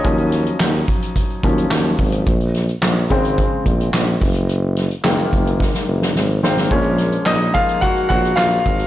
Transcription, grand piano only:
X:1
M:4/4
L:1/8
Q:1/4=108
K:Gblyd
V:1 name="Grand piano"
[Ee]4- [Ee] z3 | z8 | z6 z [Cc] | [Dd]2 [Ee] [Ff] [Gg] [Gg] [Ff]2 |]
V:2 name="Grand piano" clef=bass
[F,G,D]4- [F,G,D] [F,G,D] z2 | z3 [D,A,C]3 z2 | z2 [E,A,B,]3 z2 [E,A,B,] | [F,A,B,]3 [F,A,B,] z4 |]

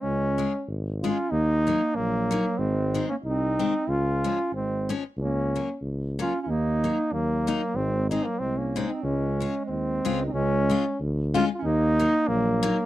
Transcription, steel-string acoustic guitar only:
X:1
M:2/4
L:1/8
Q:"Swing" 1/4=93
K:Db
V:1 name="Steel-string acoustic guitar"
z [A,DF] z [A,DF] | z [G,B,E] z [G,B,E] | z [E,A,C] z [E,A,C] | z [F,A,D] z [F,A,D] |
z [G,B,D] z [G,B,D] | z [G,B,E] z [G,B,E] | z [A,CE] z [A,CE] | z [A,DF] z [A,DF] |
z [A,DF] z [A,DF] | z [G,B,E] z [G,B,E] |]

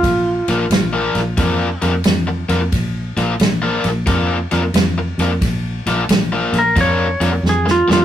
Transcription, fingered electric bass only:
X:1
M:4/4
L:1/8
Q:"Swing" 1/4=89
K:Bb
V:1 name="Fingered electric bass" clef=bass
B,,, B,,, B,,, B,,, F,, F,, F,, F,, | B,,, B,,, B,,, B,,, F,, F,, F,, F,, | B,,, B,,, B,,, B,,, F,, F,, F,, F,, |]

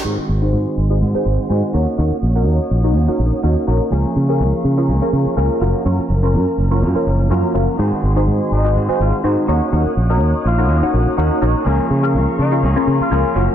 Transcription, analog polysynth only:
X:1
M:4/4
L:1/16
Q:"Swing 16ths" 1/4=124
K:Abmix
V:1 name="Analog polysynth"
[EGAc]2 z [EGAc]4 [EGAc]2 [EGAc]3 [EGAc]2 [EGBd]2 | [EGBd]2 z [EGBd]4 [EGBd]2 [EGBd]3 [EGBd]2 [EGBd]2 | [DFAB]2 z [DFAB]4 [DFAB]2 [DFAB]3 [DFAB]2 [DFGB]2 | [DFGB]2 z [DFB]4 [DFGB]2 [DFB]3 [DFGB]2 [DFGB]2 |
[EGAc]2 z [EGAc]4 [EGAc]2 [EGAc]3 [EGAc]2 [EGBd]2 | [EGBd]2 z [EGBd]4 [EGBd]2 [EGBd]3 [EGBd]2 [EGBd]2 | [DFAB]2 z [DFAB]4 [DFAB]2 [DFAB]3 [DFAB]2 [DFGB]2 |]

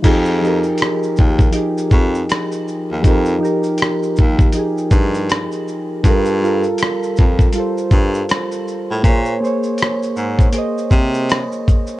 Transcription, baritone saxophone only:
X:1
M:4/4
L:1/16
Q:"Swing 16ths" 1/4=80
K:Fm
V:1 name="Baritone saxophone" clef=bass
F,,4 z2 E,,2 z2 F,,2 z3 E,, | F,,2 z4 E,,2 z2 G,,3 z3 | G,,4 z2 F,,2 z2 G,,2 z3 =A,, | B,,2 z4 A,,2 z2 C,3 z3 |]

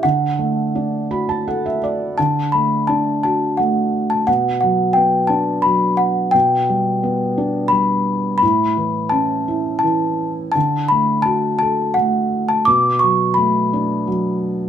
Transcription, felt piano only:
X:1
M:3/4
L:1/16
Q:1/4=86
K:D
V:1 name="Felt piano"
z6 b a f e d2 | z12 | z12 | z12 |
z12 | z12 | z12 |]
V:2 name="Felt piano"
D,2 A,2 D2 F2 A4 | D,2 A,2 D2 F2 A,4 | B,,2 F,2 B,2 D2 F,4 | B,,2 G,2 B,2 D2 G,4 |
A,,2 E,2 C2 E2 E,4 | D,2 A,2 F2 A2 A,4 | B,,2 F,2 A,2 D2 F,4 |]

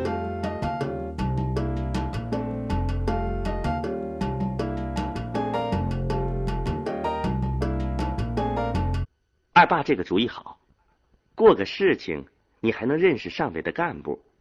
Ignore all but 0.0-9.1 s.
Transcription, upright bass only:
X:1
M:4/4
L:1/8
Q:1/4=159
K:F
V:1 name="Upright bass" clef=bass
F,,3 _E,,3 C,,2- | C,,3 B,,,3 F,,,2- | F,,,3 _E,,3 C,,2- | C,,3 B,,,3 F,,,2- |
F,,,3 _E,,3 C,,2- | C,,3 B,,,3 F,,,2 |]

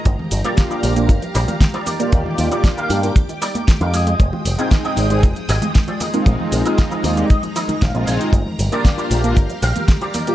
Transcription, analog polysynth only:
X:1
M:4/4
L:1/16
Q:1/4=116
K:Gphr
V:1 name="Analog polysynth"
z3 [B,DFG]4 [B,DFB] z6 z [B,FGd]- | [B,FGd]3 [B,FGd]4 [B,DFB] z8 | z3 [A,CEg]4 [A,CEA] z6 z [A,CEF]- | [A,CEF]3 [A,CEF]4 [A,CEG] z4 z [A,CEF]3 |
z3 [B,DFG]4 [B,DFB] z6 z [B,FGd] |]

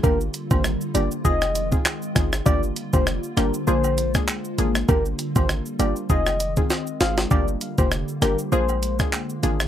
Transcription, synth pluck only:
X:1
M:4/4
L:1/16
Q:"Swing 16ths" 1/4=99
K:Gphr
V:1 name="Synth pluck"
[B,DFG]3 [B,DFG]3 [B,DFG]2 [CEFA] z2 [CEFA] z2 [CEFA] z | [B,DFG]3 [B,DFG]3 [B,DFG]2 [B,DFA] z2 [B,DFA] z2 [B,DFA] z | [B,DFG]3 [B,DFG]3 [B,DFG]2 [CEFA] z2 [CEFA] z2 [CEFA] z | [B,DFG]3 [B,DFG]3 [B,DFG]2 [B,DFA] z2 [B,DFA] z2 [B,DFA] z |]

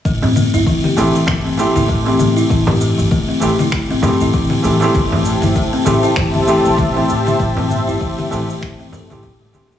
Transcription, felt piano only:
X:1
M:4/4
L:1/16
Q:"Swing 16ths" 1/4=98
K:Am
V:1 name="Felt piano"
z6 [E,A,CG]4 [E,A,CG]3 [E,A,CG]3- | [E,A,CG]6 [E,A,CG] z3 [E,A,CG]4 [E,A,CG] [E,A,CG]- | [E,A,CG]6 [E,A,CG]4 [E,A,CG]3 [E,A,CG]3- | [E,A,CG]6 [E,A,CG] z4 [E,A,CG]3 [E,A,CG]2 |]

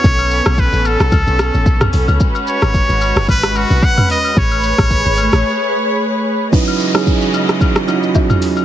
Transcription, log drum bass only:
X:1
M:4/4
L:1/16
Q:"Swing 16ths" 1/4=111
K:C#m
V:1 name="Log drum bass" clef=bass
B,,,3 B,,,2 A,,,2 B,,, C,, B,,,2 A,,, B,,,2 B,,, C,, | z3 G,,,2 G,,,2 F,,, G,,,3 B,,, z4 | A,,,3 A,,,2 G,,,2 A,,, z8 | z16 |]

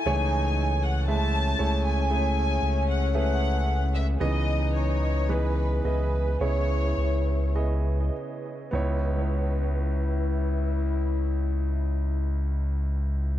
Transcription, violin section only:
X:1
M:4/4
L:1/16
Q:1/4=53
K:C#m
V:1 name="Violin section"
g3 f a3 g4 f f3 e | d2 c2 B2 B2 c4 z4 | z16 |]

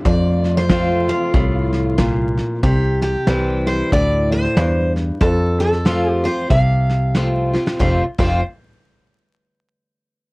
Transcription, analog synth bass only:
X:1
M:4/4
L:1/8
Q:"Swing" 1/4=93
K:F
V:1 name="Analog synth bass" clef=bass
F,,4 C,,4 | C,,2 C,,2 D,,2 E,,2 | F,,4 C,,4 | F,,, F,,, z6 |]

